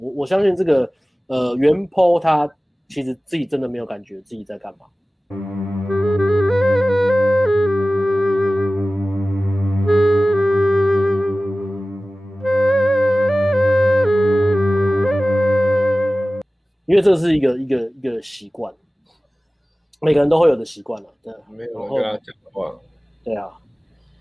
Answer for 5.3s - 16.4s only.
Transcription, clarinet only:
5.88 6.05 G4 medium
6.03 6.16 G#4 medium
6.19 6.30 G4 medium
6.29 6.42 G#4 medium
6.41 6.51 G4 medium
6.50 6.63 B4 medium
6.61 6.77 C5 medium
6.76 6.83 B4 medium
6.81 6.90 C5 medium
6.89 7.11 B4 medium
7.09 7.48 C5 medium
7.46 7.68 G#4 medium
7.66 9.14 G4 medium
9.86 10.35 G#4 medium
10.34 11.84 G4 medium
12.43 13.31 C5 medium
13.29 13.55 D5 medium
13.53 14.06 C5 medium
14.05 14.56 G#4 medium
14.54 15.06 G4 medium
15.05 15.13 C5 medium
15.12 15.21 D5 medium
15.20 16.42 C5 medium

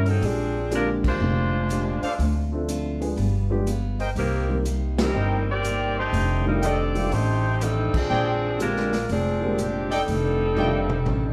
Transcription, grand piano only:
0.71 1.47 D3 medium
0.71 1.47 G#3 medium
0.71 1.47 A#3 medium
0.71 1.47 C4 medium
0.71 1.47 G4 medium
2.52 2.98 F3 medium
2.52 2.98 A3 soft
2.52 2.98 C4 medium
2.52 2.99 D4 medium
2.52 2.99 A4 medium
3.00 3.15 F3 medium
3.00 3.15 G#3 soft
3.00 3.16 B3 medium
3.00 3.16 D4 medium
3.00 3.16 G#4 medium
3.50 3.65 F3 medium
3.50 3.65 G#3 medium
3.50 3.65 B3 medium
3.50 3.65 D4 medium
3.50 3.66 G4 medium
4.49 4.63 D#3 medium
4.49 4.64 G3 soft
4.49 4.64 A#3 medium
4.49 4.64 C4 soft
4.49 4.64 G4 medium
4.97 5.13 D#3 medium
4.97 5.13 G3 soft
4.97 5.13 A#3 soft
4.97 5.13 C4 soft
4.97 5.14 G4 medium
6.45 6.60 D#3 medium
6.45 6.61 G3 medium
6.45 6.61 A3 medium
6.45 6.61 D4 medium
6.45 6.61 F4 medium
6.95 7.10 D#3 medium
6.95 7.10 G3 soft
6.95 7.10 A3 soft
6.95 7.11 D4 medium
6.95 7.11 F4 medium
8.59 8.89 D3 medium
8.59 8.89 G#3 medium
8.59 8.89 A#3 medium
8.59 8.89 C4 medium
8.59 8.90 G4 medium
9.41 9.56 D3 medium
9.41 9.57 G#3 medium
9.41 9.57 A#3 medium
9.41 9.57 C4 medium
9.41 9.57 G4 medium
10.56 10.86 D#3 medium
10.56 10.86 G3 medium
10.56 10.87 A3 medium
10.56 10.87 D4 medium
10.56 10.87 F4 medium

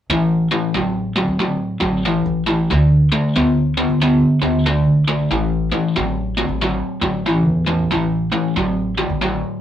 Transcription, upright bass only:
0.10 0.49 A1 medium
0.75 1.26 A1 medium
1.28 1.59 A1 medium
1.81 2.24 A1 medium
2.26 2.68 A1 medium
2.71 3.10 D2 medium
3.36 3.87 D2 medium
3.90 4.20 D2 medium
4.42 4.87 D2 medium
4.87 5.29 B1 medium
5.31 5.70 A1 medium
5.97 6.47 A1 medium
6.49 6.80 A1 medium
7.02 7.46 A1 medium
7.46 7.89 E2 medium
7.92 8.31 A1 medium
8.56 9.07 A1 medium
9.10 9.41 A1 medium

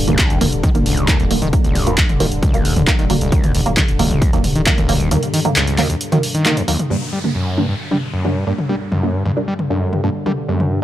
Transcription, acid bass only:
0.08 0.32 C#2 medium
0.30 0.39 D#2 loud
0.41 0.47 D#2 loud
0.63 0.70 D#3 loud
0.86 1.10 C#2 medium
1.08 1.18 D#2 loud
1.20 1.26 D#2 loud
1.42 1.48 D#3 loud
1.64 1.88 C#2 medium
1.87 1.96 D#2 loud
1.98 2.04 D#2 loud
2.20 2.26 D#3 loud
2.43 2.66 C#2 medium
2.65 2.74 D#2 loud
2.76 2.82 D#2 loud
2.99 3.05 D#3 loud
3.21 3.45 C#2 medium
3.44 3.53 D#2 loud
3.55 3.61 D#2 loud
3.77 3.83 D#3 loud
3.99 4.23 C#2 medium
4.22 4.31 D#2 loud
4.33 4.39 D#2 loud
4.55 4.62 D#3 loud
4.78 5.02 C#2 medium
5.00 5.09 D#2 medium
5.11 5.18 D#2 loud
5.34 5.40 D#3 loud
5.56 5.80 C#2 medium
5.78 5.88 D#2 loud
5.90 5.96 D#2 loud
6.12 6.18 D#3 loud
6.35 6.58 D#3 loud
6.57 6.63 D#2 medium
6.68 6.77 D#2 medium
6.90 6.97 G2 medium
7.13 7.19 G3 medium
7.35 7.59 F#2 medium
7.57 7.67 G2 loud
7.69 7.75 G2 loud
7.91 7.97 G3 loud
8.14 8.38 F#2 medium
8.36 8.45 G2 loud
8.47 8.53 G2 loud
8.69 8.76 G3 loud
8.92 9.16 F#2 medium
9.14 9.24 G2 loud
9.26 9.32 G2 loud
9.48 9.54 G3 loud
9.70 9.94 F#2 medium
9.93 10.02 G2 loud
10.04 10.10 G2 loud
10.26 10.32 G3 loud
10.49 10.72 F#2 medium
10.71 10.80 G2 loud

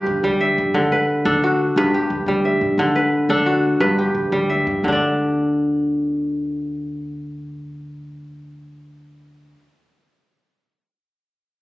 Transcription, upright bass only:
0.06 0.20 D2 medium
0.23 0.51 D2 medium
0.58 0.72 G2 medium
0.74 0.88 D2 medium
1.25 1.67 D2 loud
1.76 2.04 G1 medium
2.10 2.24 D2 medium
2.26 2.55 D2 medium
2.61 2.75 G2 medium
2.78 2.92 D2 medium
3.29 3.71 D2 medium
3.80 4.09 G1 loud
4.15 4.29 D2 medium
4.32 4.60 D2 medium
4.67 4.81 G2 medium
4.83 9.53 D2 medium

